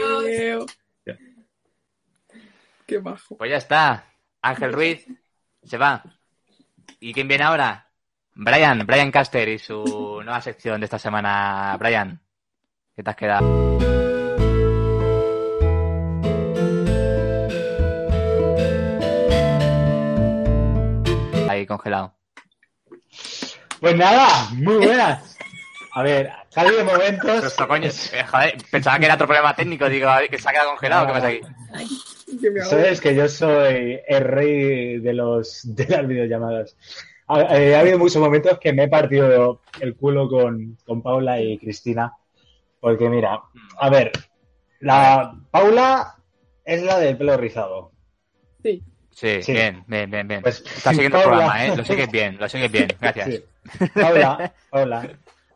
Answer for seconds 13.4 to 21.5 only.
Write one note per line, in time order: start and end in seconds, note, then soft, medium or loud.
13.40 13.96 B1 loud
13.40 13.76 B2 medium
13.40 13.78 E4 medium
13.40 13.79 G#4 medium
13.79 14.26 B3 medium
13.79 14.27 E4 soft
13.79 14.35 G#4 medium
13.79 14.27 G#4 medium
13.79 14.41 B4 medium
14.38 15.17 A1 loud
14.38 14.98 A3 medium
14.38 16.22 E4 medium
14.38 15.97 A4 medium
14.99 15.47 E4 soft
14.99 15.48 A4 soft
14.99 15.48 C5 medium
15.61 16.42 E2 medium
15.61 16.21 E3 medium
16.23 16.56 E3 medium
16.23 16.73 A3 soft
16.23 16.73 E4 soft
16.23 16.55 G#4 medium
16.23 16.74 C5 soft
16.54 16.87 F3 medium
16.54 16.86 A4 medium
16.85 17.46 A1 medium
16.85 17.47 A3 medium
16.85 17.50 A3 medium
16.85 17.50 C5 medium
17.17 17.46 E4 soft
17.49 18.09 E3 medium
17.49 17.77 A3 soft
17.49 18.08 B4 medium
17.79 17.88 E2 medium
17.79 18.07 E4 soft
18.08 18.86 E2 medium
18.08 18.51 E3 medium
18.08 18.36 A3 soft
18.08 18.51 A4 medium
18.39 18.67 E4 medium
18.56 18.96 A3 medium
18.56 19.02 C5 medium
18.68 18.97 A3 medium
18.99 19.29 B3 medium
18.99 19.27 E4 medium
18.99 19.29 D5 medium
19.28 19.85 D2 loud
19.28 19.85 D3 medium
19.28 19.56 A3 medium
19.28 19.56 E5 loud
19.56 19.85 A3 medium
19.56 20.71 D5 medium
19.61 20.72 A3 medium
19.86 20.15 D3 medium
20.16 20.26 A1 medium
20.16 20.44 A3 soft
20.45 21.21 A1 loud
20.45 20.73 D3 medium
20.75 21.03 A3 medium
21.05 21.13 D3 medium
21.05 21.33 D3 medium
21.05 21.12 F4 loud
21.33 21.48 E3 loud
21.33 21.48 A3 medium
21.33 21.48 G#4 loud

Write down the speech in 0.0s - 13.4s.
Adiós. Qué bajo. Pues ya está. Ángel Ruiz se va. ¿Y quién viene ahora? Brian, Brian Caster y su nueva sección de esta semana. Brian, ¿qué te has quedado